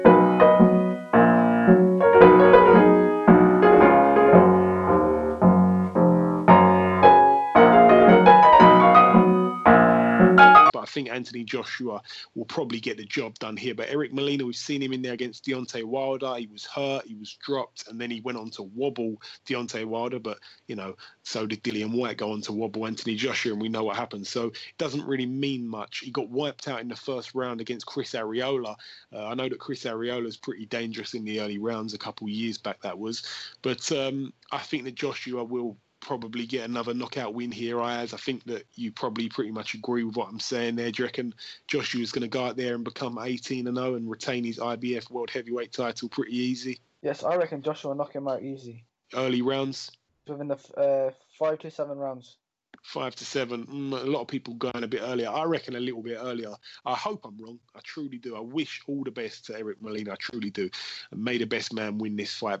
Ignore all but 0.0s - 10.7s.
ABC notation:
X:1
M:4/4
L:1/16
Q:"Swing" 1/4=112
K:F#
V:1 name="Upright piano"
[FB]2 [Bd]12 [Ac] [FA] | [FB] [Ac] [GB] [FA] [DG]4 [=DF]2 [EG] [DF] [CE]2 [EG] [CE] | [CF]12 z4 | [ca]4 [Bg]4 [Af] [Ge] [Fd] [Ge] [Af] [Bg] [db] [ca] |
[db] [ec'] [fd']8- [fd']3 [ge'] [fd'] [ec'] |]
V:2 name="Upright piano" clef=bass
[B,,,B,,]4 [F,B,F]4 [A,,,A,,]4 [F,CF]4 | [B,,,B,,]4 [F,B,]4 [B,,,B,,F,B,]4 [C,,C,G,]4 | [F,,,F,,]4 [D,,,D,,]4 [F,,,F,,]4 [E,,,E,,]4 | [F,,,F,,]4 [C,CF]4 [A,,,A,,]4 [F,CF]4 |
[B,,,B,,]4 [F,B,F]4 [A,,,A,,]4 [F,CF]4 |]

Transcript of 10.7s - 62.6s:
But I think Anthony Joshua will probably get the job done here. But Eric Molina, we've seen him in there against Deontay Wilder. He was hurt, he was dropped, and then he went on to wobble Deontay Wilder. But, you know, so did Dillian Whyte go on to wobble Anthony Joshua, and we know what happened. So it doesn't really mean much much. He got wiped out in the first round against Chris Arreola. Uh, I know that Chris Arreola is pretty dangerous in the early rounds a couple of years back, that was. But um, I think that Joshua will probably get another knockout win here, Ayaz. I think that you probably pretty much agree with what I'm saying there. Do you reckon Joshua's going to go out there and become 18 and 0 and retain his IBF World Heavyweight title pretty easy? Yes, I reckon Joshua will knock him out easy. Early rounds? Within the uh, five to seven rounds five to seven. Mm, a lot of people going a bit earlier. I reckon a little bit earlier. I hope I'm wrong. I truly do. I wish all the best to Eric Molina. I truly do. And may the best man win this fight.